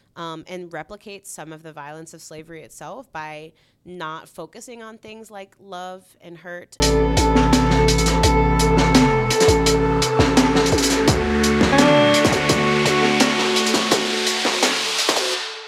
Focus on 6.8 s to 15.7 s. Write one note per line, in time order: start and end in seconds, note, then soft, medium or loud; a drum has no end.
6.80 7.16 A1 medium
6.80 11.04 C3 medium
6.80 11.04 B3 medium
6.80 11.04 A4 medium
6.80 15.34 A4 medium
6.80 closed hi-hat medium
6.80 riser medium
7.17 8.23 A1 loud
7.17 closed hi-hat medium
7.35 snare soft
7.53 snare loud
7.53 closed hi-hat loud
7.70 snare medium
7.88 closed hi-hat medium
7.98 closed hi-hat medium
8.06 snare soft
8.06 closed hi-hat medium
8.23 9.29 A1 medium
8.23 closed hi-hat medium
8.59 closed hi-hat medium
8.77 snare medium
8.95 snare loud
8.95 closed hi-hat medium
9.30 closed hi-hat medium
9.40 snare medium
9.40 closed hi-hat medium
9.48 10.00 A1 medium
9.48 closed hi-hat medium
9.66 closed hi-hat medium
10.02 closed hi-hat medium
10.19 10.71 A1 loud
10.19 snare soft
10.19 snare medium
10.37 snare loud
10.37 closed hi-hat medium
10.55 snare medium
10.66 closed hi-hat soft
10.72 11.07 A1 medium
10.72 closed hi-hat soft
10.78 closed hi-hat soft
10.83 closed hi-hat medium
10.90 snare soft
10.90 closed hi-hat medium
11.08 12.13 D2 loud
11.08 15.30 D3 medium
11.08 15.30 A3 medium
11.08 15.30 F#4 medium
11.08 kick loud
11.08 closed hi-hat medium
11.44 closed hi-hat medium
11.61 kick medium
11.61 snare medium
11.72 12.21 D4 loud
11.78 snare loud
11.78 closed hi-hat medium
12.14 closed hi-hat medium
12.25 kick loud
12.25 snare soft
12.25 closed hi-hat medium
12.32 12.84 D2 loud
12.32 closed hi-hat medium
12.49 kick loud
12.49 closed hi-hat medium
12.85 13.91 D2 loud
12.85 closed hi-hat medium
13.03 snare soft
13.20 snare loud
13.20 closed hi-hat loud
13.38 snare medium
13.56 closed hi-hat medium
13.66 closed hi-hat medium
13.74 kick medium
13.74 snare soft
13.74 closed hi-hat medium
13.91 14.97 D2 medium
13.91 kick loud
13.91 closed hi-hat medium
14.27 closed hi-hat medium
14.45 kick medium
14.45 snare medium
14.63 snare loud
14.63 closed hi-hat medium
14.98 closed hi-hat medium
15.09 kick loud
15.09 snare soft
15.09 closed hi-hat medium
15.16 15.34 D2 loud
15.16 closed hi-hat medium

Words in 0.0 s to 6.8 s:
um, and replicates some of the violence of slavery itself by not focusing on things like love and hurt.